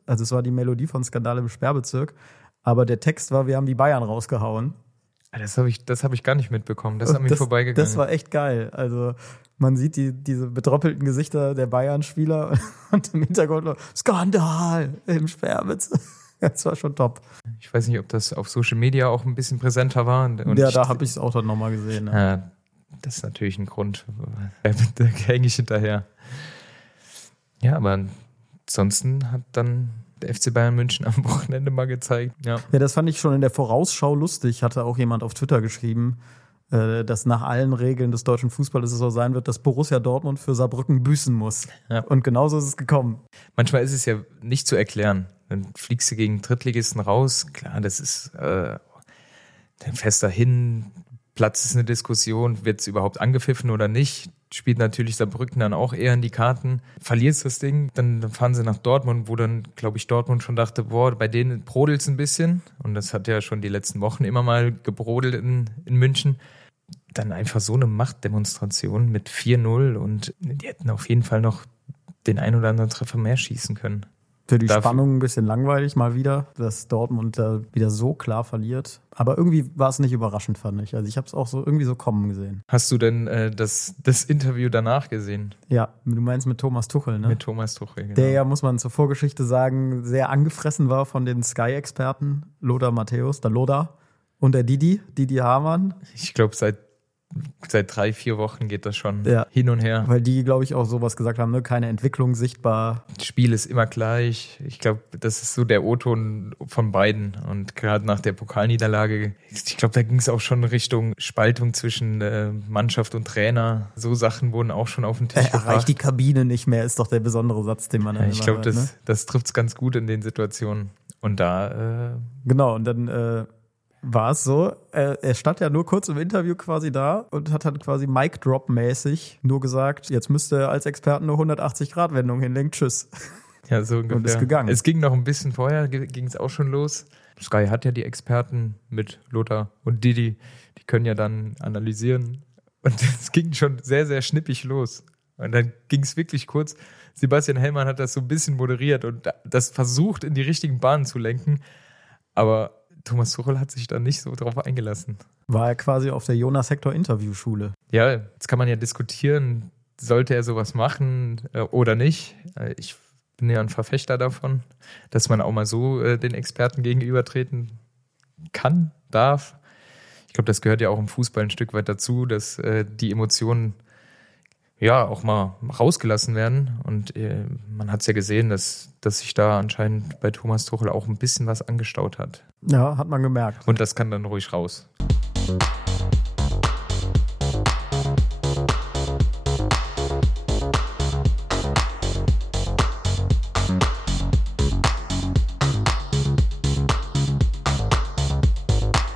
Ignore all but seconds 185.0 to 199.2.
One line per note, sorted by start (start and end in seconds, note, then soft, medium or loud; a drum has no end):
185.10 kick loud
185.10 closed hi-hat medium
185.23 closed hi-hat soft
185.35 185.46 F#1 medium
185.35 open hi-hat loud
185.48 185.58 F#2 medium
185.48 closed hi-hat soft
185.61 kick loud
185.61 clap loud
185.61 closed hi-hat medium
185.74 closed hi-hat soft
185.87 185.97 F#1 medium
185.87 open hi-hat loud
185.99 186.10 F#1 medium
185.99 closed hi-hat soft
186.13 kick loud
186.13 closed hi-hat medium
186.25 closed hi-hat soft
186.38 186.48 C#2 loud
186.38 kick medium
186.38 open hi-hat loud
186.51 186.61 F#1 medium
186.51 closed hi-hat soft
186.64 kick loud
186.64 clap loud
186.64 closed hi-hat medium
186.77 closed hi-hat soft
186.90 187.00 F#1 medium
186.90 open hi-hat loud
187.02 187.12 F#1 medium
187.02 closed hi-hat soft
187.15 kick loud
187.15 closed hi-hat medium
187.28 closed hi-hat soft
187.41 187.51 C#2 medium
187.41 open hi-hat loud
187.53 187.64 G#1 medium
187.53 closed hi-hat soft
187.66 kick loud
187.66 clap loud
187.66 closed hi-hat medium
187.80 closed hi-hat soft
187.92 188.02 C#2 medium
187.92 open hi-hat loud
188.05 188.15 C#2 medium
188.05 closed hi-hat soft
188.18 kick loud
188.18 closed hi-hat medium
188.31 closed hi-hat soft
188.43 188.53 C#2 loud
188.43 open hi-hat loud
188.56 188.66 C#2 medium
188.56 closed hi-hat soft
188.69 kick loud
188.69 clap loud
188.69 closed hi-hat medium
188.82 closed hi-hat soft
188.95 189.05 C#2 medium
188.95 open hi-hat loud
189.07 189.17 C#2 medium
189.07 closed hi-hat soft
189.20 kick loud
189.20 closed hi-hat medium
189.33 closed hi-hat soft
189.46 189.56 C#2 loud
189.46 open hi-hat loud
189.59 189.69 G#1 medium
189.59 closed hi-hat soft
189.72 kick loud
189.72 clap loud
189.72 closed hi-hat medium
189.85 closed hi-hat soft
189.97 190.07 C#2 medium
189.97 open hi-hat loud
190.10 190.20 C#2 medium
190.10 closed hi-hat soft
190.23 kick loud
190.23 closed hi-hat medium
190.36 closed hi-hat soft
190.48 190.58 G#1 loud
190.48 kick medium
190.48 open hi-hat loud
190.61 190.71 C#2 medium
190.61 closed hi-hat soft
190.74 kick loud
190.74 clap loud
190.74 closed hi-hat medium
190.87 closed hi-hat soft
191.00 191.10 C#2 loud
191.00 open hi-hat loud
191.12 191.23 C#2 medium
191.12 closed hi-hat soft
191.25 kick loud
191.25 closed hi-hat medium
191.38 closed hi-hat soft
191.51 191.61 F#1 medium
191.51 clap medium
191.51 open hi-hat loud
191.64 191.74 C#2 medium
191.64 closed hi-hat soft
191.77 kick loud
191.77 clap loud
191.77 closed hi-hat medium
191.90 closed hi-hat soft
192.02 192.12 F#1 medium
192.02 open hi-hat loud
192.15 192.25 F#1 medium
192.15 closed hi-hat soft
192.28 kick loud
192.28 closed hi-hat medium
192.41 closed hi-hat soft
192.54 192.64 F#1 medium
192.54 open hi-hat loud
192.66 192.77 F#1 medium
192.66 closed hi-hat soft
192.79 kick loud
192.79 clap loud
192.79 closed hi-hat medium
192.92 closed hi-hat soft
193.05 193.15 F#1 medium
193.05 open hi-hat loud
193.18 193.28 F#1 medium
193.18 closed hi-hat soft
193.30 kick loud
193.30 closed hi-hat medium
193.43 closed hi-hat soft
193.56 193.66 F#1 medium
193.56 clap soft
193.56 open hi-hat loud
193.69 193.79 F#2 medium
193.69 closed hi-hat soft
193.82 kick loud
193.82 clap loud
193.82 closed hi-hat medium
193.95 closed hi-hat soft
194.07 194.17 F#1 medium
194.07 open hi-hat loud
194.20 194.30 F#1 medium
194.20 closed hi-hat soft
194.33 kick loud
194.33 closed hi-hat medium
194.46 closed hi-hat soft
194.59 194.69 C#2 medium
194.59 kick medium
194.59 open hi-hat loud
194.71 194.81 F#1 medium
194.71 closed hi-hat soft
194.84 kick loud
194.84 clap loud
194.84 closed hi-hat medium
194.97 closed hi-hat soft
195.10 195.20 F#1 loud
195.10 open hi-hat loud
195.23 195.33 F#1 medium
195.23 closed hi-hat soft
195.36 kick loud
195.36 closed hi-hat medium
195.49 closed hi-hat soft
195.61 195.71 C#2 loud
195.61 clap soft
195.61 open hi-hat loud
195.74 195.84 G#1 medium
195.74 closed hi-hat soft
195.87 kick loud
195.87 clap loud
195.87 closed hi-hat medium
196.00 closed hi-hat soft
196.12 196.23 C#2 medium
196.12 open hi-hat loud
196.25 196.35 C#2 medium
196.25 closed hi-hat soft
196.38 kick loud
196.38 closed hi-hat medium
196.51 closed hi-hat soft
196.64 196.74 C#2 loud
196.64 open hi-hat loud
196.76 196.87 C#2 medium
196.76 closed hi-hat soft
196.89 kick loud
196.89 clap loud
196.89 closed hi-hat medium
197.02 closed hi-hat soft
197.15 197.25 C#2 loud
197.15 open hi-hat loud
197.28 197.38 C#2 medium
197.28 closed hi-hat soft
197.41 kick loud
197.41 closed hi-hat medium
197.54 closed hi-hat soft
197.66 197.76 C#2 medium
197.66 clap medium
197.66 open hi-hat loud
197.79 197.89 G#1 medium
197.79 closed hi-hat soft
197.92 kick loud
197.92 clap loud
197.92 closed hi-hat medium
198.05 closed hi-hat soft
198.17 198.28 C#2 medium
198.17 open hi-hat loud
198.30 198.40 C#2 medium
198.30 closed hi-hat soft
198.43 kick loud
198.43 closed hi-hat medium
198.56 closed hi-hat soft
198.69 198.79 G#1 loud
198.69 kick medium
198.69 open hi-hat loud
198.82 198.92 G#1 medium
198.82 closed hi-hat soft
198.95 kick loud
198.95 clap loud
198.95 closed hi-hat medium
199.08 closed hi-hat soft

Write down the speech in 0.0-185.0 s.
Also es war die Melodie von Skandal im Sperrbezirk. Aber der Text war, wir haben die Bayern rausgehauen. Ah, das habe ich, das hab ich gar nicht mitbekommen. Das ist an mir vorbeigegangen. Das war echt geil. Also man sieht die, diese betroppelten Gesichter der Bayern-Spieler und im Hintergrund Skandal im Sperrbitz. Das war schon top. Ich weiß nicht, ob das auf Social Media auch ein bisschen präsenter war. Und ja, da habe ich es auch dann nochmal gesehen. Ja. ja. das ist natürlich ein Grund. Da hänge ich hinterher. Ja, aber ansonsten hat dann der FC Bayern München am Wochenende mal gezeigt. Ja. ja, das fand ich schon in der Vorausschau lustig. Hatte auch jemand auf Twitter geschrieben, dass nach allen Regeln des deutschen Fußballs es so sein wird, dass Borussia Dortmund für Saarbrücken büßen muss. Ja. Und genauso ist es gekommen. Manchmal ist es ja nicht zu erklären. Dann fliegst du gegen Drittligisten raus. Klar, das ist äh, dann fährst dahin, Platz ist eine Diskussion, wird es überhaupt angepfiffen oder nicht spielt natürlich Saarbrücken dann auch eher in die Karten. Verlierst das Ding, dann fahren sie nach Dortmund, wo dann, glaube ich, Dortmund schon dachte, boah, bei denen brodelt es ein bisschen. Und das hat ja schon die letzten Wochen immer mal gebrodelt in, in München. Dann einfach so eine Machtdemonstration mit 4-0 und die hätten auf jeden Fall noch den ein oder anderen Treffer mehr schießen können. Für die Dafür. Spannung ein bisschen langweilig mal wieder, dass Dortmund da wieder so klar verliert. Aber irgendwie war es nicht überraschend, fand ich. Also ich habe es auch so irgendwie so kommen gesehen. Hast du denn äh, das, das Interview danach gesehen? Ja, du meinst mit Thomas Tuchel, ne? Mit Thomas Tuchel, genau. Der ja, muss man zur Vorgeschichte sagen, sehr angefressen war von den Sky-Experten, Loda Matthäus, der Loda und der Didi, Didi Hamann. Ich glaube, seit seit drei, vier Wochen geht das schon ja. hin und her. Weil die, glaube ich, auch sowas gesagt haben, ne? keine Entwicklung sichtbar. Das Spiel ist immer gleich. Ich glaube, das ist so der O-Ton von beiden. Und gerade nach der Pokalniederlage, ich glaube, da ging es auch schon Richtung Spaltung zwischen äh, Mannschaft und Trainer. So Sachen wurden auch schon auf den Tisch er gebracht. Erreicht die Kabine nicht mehr, ist doch der besondere Satz, den man ja, Ich glaube, das, ne? das trifft es ganz gut in den Situationen. Und da. Äh, genau, und dann. War es so, er, stand ja nur kurz im Interview quasi da und hat dann quasi Mic-Drop-mäßig nur gesagt, jetzt müsste er als Experten eine 180-Grad-Wendung hinlegen, tschüss. Ja, so ungefähr. Und ist gegangen. Es ging noch ein bisschen vorher, ging es auch schon los. Sky hat ja die Experten mit Lothar und Didi, die können ja dann analysieren, Und es ging schon sehr, sehr schnippig los. Und dann ging es wirklich kurz. Sebastian Hellmann hat das so ein bisschen moderiert und das versucht, in die richtigen Bahnen zu lenken. Aber Thomas Tuchel hat sich da nicht so drauf eingelassen. War er quasi auf der Jonas Hector Interviewschule? Ja, jetzt kann man ja diskutieren, sollte er sowas machen äh, oder nicht. Äh, ich bin ja ein Verfechter davon, dass man auch mal so äh, den Experten gegenübertreten kann, darf. Ich glaube, das gehört ja auch im Fußball ein Stück weit dazu, dass äh, die Emotionen ja auch mal rausgelassen werden. Und äh, man hat es ja gesehen, dass, dass sich da anscheinend bei Thomas Tuchel auch ein bisschen was angestaut hat. Ja, hat man gemerkt. Und das kann dann ruhig raus.